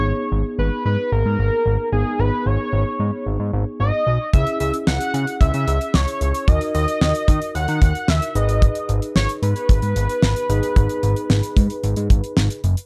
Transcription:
<<
  \new Staff \with { instrumentName = "Analog synth lead" } { \time 4/4 \key gis \minor \tempo 4 = 112 cis''8 r8 b'8 b'8 ais'4. gis'8 | b'8 cis''4. r4 dis''4 | e''8 e''8 fis''4 e''4 cis''4 | dis''8 dis''8 dis''4 fis''4 e''8 dis''8~ |
dis''8 r8 cis''8 b'2~ b'8~ | b'2. r4 | }
  \new Staff \with { instrumentName = "Tine electric piano" } { \time 4/4 \key gis \minor <b dis' gis'>2.~ <b dis' gis'>8 <b dis' gis'>8~ | <b dis' gis'>2.~ <b dis' gis'>8 r8 | <cis' e' gis'>1 | <dis' fis' ais'>2.~ <dis' fis' ais'>8 <dis' gis' b'>8~ |
<dis' gis' b'>2.~ <dis' gis' b'>8 <dis' gis' b'>8~ | <dis' gis' b'>2.~ <dis' gis' b'>8 r8 | }
  \new Staff \with { instrumentName = "Analog synth bass" } { \clef bass \time 4/4 \key gis \minor gis,,16 r16 gis,,16 r16 gis,,16 r16 gis,16 r16 gis,,16 gis,16 gis,,16 r16 gis,,16 r16 gis,,16 r16 | gis,,16 r16 gis,,16 r16 gis,,16 r16 gis,16 r16 gis,,16 gis,16 gis,,16 r16 gis,,16 r16 b,,16 r16 | cis,16 r16 cis,16 r16 cis,16 r16 cis16 r16 cis,16 cis16 cis,16 r16 cis,16 r16 cis,16 r16 | dis,16 r16 dis,16 r16 dis,16 r16 dis16 r16 dis,16 dis16 dis,16 r16 dis,16 r16 gis,,8~ |
gis,,16 r16 gis,,16 r16 gis,,16 r16 gis,16 r16 gis,,16 gis,16 gis,,16 r16 gis,,16 r16 gis,,16 r16 | gis,,16 r16 gis,,16 r16 gis,,16 r16 gis,16 r16 gis,,16 gis,16 gis,,16 r16 gis,,16 r16 fis,,16 r16 | }
  \new DrumStaff \with { instrumentName = "Drums" } \drummode { \time 4/4 r4 r4 r4 r4 | r4 r4 r4 r4 | <hh bd>16 hh16 hh16 hh16 sn16 hh16 hh16 hh16 <hh bd>16 hh16 hh16 hh16 sn16 hh16 hh16 hh16 | <hh bd>16 hh16 hh16 hh16 sn16 hh16 <hh bd>16 hh16 hh16 hh16 <hh bd>16 hh16 sn16 hh16 hh16 hh16 |
<hh bd>16 hh16 hh16 hh16 sn16 hh16 hh16 hh16 <hh bd>16 hh16 hh16 hh16 sn16 hh16 hh16 hh16 | <hh bd>16 hh16 hh16 hh16 sn16 hh16 <hh bd>16 hh16 hh16 hh16 <hh bd>16 hh16 sn16 hh16 hh16 hh16 | }
>>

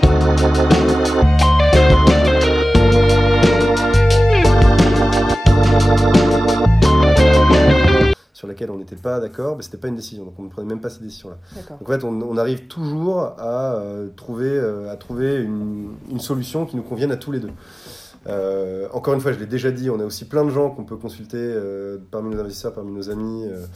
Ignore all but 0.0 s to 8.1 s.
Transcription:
<<
  \new Staff \with { instrumentName = "String section" } { \time 4/4 \key g \minor \tempo 4 = 88 <c'' ees'' fis''>1 | <f'' a''>1~ | <f'' a''>2 <c'' ees'' fis''>2 | }
  \new Staff \with { instrumentName = "Lead electric guitar" } { \time 4/4 \key g \minor r2 c'''16 d''16 c''16 c'''16 d''16 c''16 bes'8~ | bes'2~ bes'8 r4. | r2 c'''16 d''16 c''16 c'''16 d''16 c''16 g'8 | }
  \new Staff \with { instrumentName = "Tonewheel organ" } { \time 4/4 \key g \minor <c' ees' fis' a'>4.~ <c' ees' fis' a'>16 r8. <c' ees' fis' a'>4. | <bes d' f' bes'>4.~ <bes d' f' bes'>16 r8. <bes d' f' g'>4. | <bes d' f' a'>4.~ <bes d' f' a'>16 r16 <c' ees' fis' a'>8 <c' ees' fis' c''>4. | }
  \new Staff \with { instrumentName = "Clean electric guitar" } { \time 4/4 \key g \minor <ees a c' fis'>8 r8 <ees a c' fis'>8 r4 <a c' fis'>8 <ees a c' fis'>8 r8 | <f bes d' a'>8 r8 <f bes d' a'>8 r4 <bes d' a'>8 <f bes d' a'>8 r8 | r4 <f bes d' a'>8 r8 <fis c' ees' a'>8 <c' ees' a'>8 <fis c' ees' a'>8 r8 | }
  \new Staff \with { instrumentName = "Fingered electric bass" } { \clef bass \time 4/4 \key g \minor d,4.~ d,16 d,8. d,4. | g,,4.~ g,,16 g,,8. g,,4~ g,,16 r16 | g,,4.~ g,,16 a,,16 d,8 d,4. | }
  \new DrumStaff \with { instrumentName = "Drums" } \drummode { \time 4/4 <hh bd>16 hh16 hh16 hh16 <hh sn>16 hh16 hh8 hh8 <hh sn>16 <hh bd>16 <hh sn>16 hh16 hh8 | <hh bd>16 hh16 hh8 <hh sn>16 hh16 hh16 hh16 hh8 hh16 <hh bd>16 <hh sn>16 hh16 hh16 hh16 | <hh bd>16 <hh sn>16 hh16 hh16 <hh sn>16 hh16 hh8 hh8 hh16 hh16 sn16 tommh16 toml16 tomfh16 | }
>>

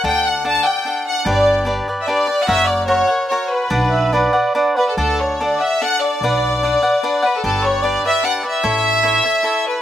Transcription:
<<
  \new Staff \with { instrumentName = "Trumpet" } { \time 3/4 \key b \minor \tempo 4 = 147 r2. | r2. | r2. | r8 e''8 d''4 d''8 b'8 |
\key d \major r2. | r2. | r2. | r2. | }
  \new Staff \with { instrumentName = "Violin section" } { \time 3/4 \key b \minor g''8 fis''8 a''8 g''4 fis''8 | d''4 \tuplet 3/2 { r4 r16 e''16 } d''8.~ d''32 fis''32 | e''8 d''8 cis''4 cis''8 b'8~ | b'2 r8 b'16 a'16 |
\key d \major a'8 cis''8 d''8 e''8 fis''8 d''8~ | d''2~ d''8 b'16 a'16 | a'8 cis''8 d''8 e''8 \tuplet 3/2 { fis''8 fis''16 e''8.~ } | e''2~ e''8 b'16 r16 | }
  \new Staff \with { instrumentName = "Cavaquinho" } { \time 3/4 \key b \minor <d' a' d'' fis''>4 <d' a' d'' fis''>8 <a' d'' fis''>8 <d' a' d'' fis''>4 | <d' g' b' d''>4 <d' g' b' d''>8 <g' b' d''>8 <d' g' b' d''>8 <g' b' d''>8 | <fis' ais' cis'' fis''>4 <fis' ais' cis'' fis''>8 <ais' cis'' fis''>8 <fis' ais' cis'' fis''>4 | <d' b' d'' fis''>4 <d' b' d'' fis''>8 <b' d'' fis''>8 <d' b' d'' fis''>8 <b' d'' fis''>8 |
\key d \major <d' a' d'' fis''>4 <d' a' d'' fis''>8 <a' d'' fis''>8 <d' a' d'' fis''>4 | <d' b' d'' fis''>4 <d' b' d'' fis''>8 <b' d'' fis''>8 <d' b' d'' fis''>8 <b' d'' fis''>8 | <d' g' b' d''>4 <d' g' b' d''>8 <g' b' d''>8 <d' g' b' d''>8 <g' b' d''>8 | <e' a' cis'' e''>4 <e' a' cis'' e''>8 <a' cis'' e''>8 <e' a' cis'' e''>4 | }
  \new Staff \with { instrumentName = "Upright bass" } { \clef bass \time 3/4 \key b \minor d,2 r4 | g,,2 r4 | fis,,2 r4 | b,,2 r4 |
\key d \major d,2 r4 | b,,2 r4 | g,,2 r4 | a,,2 r4 | }
>>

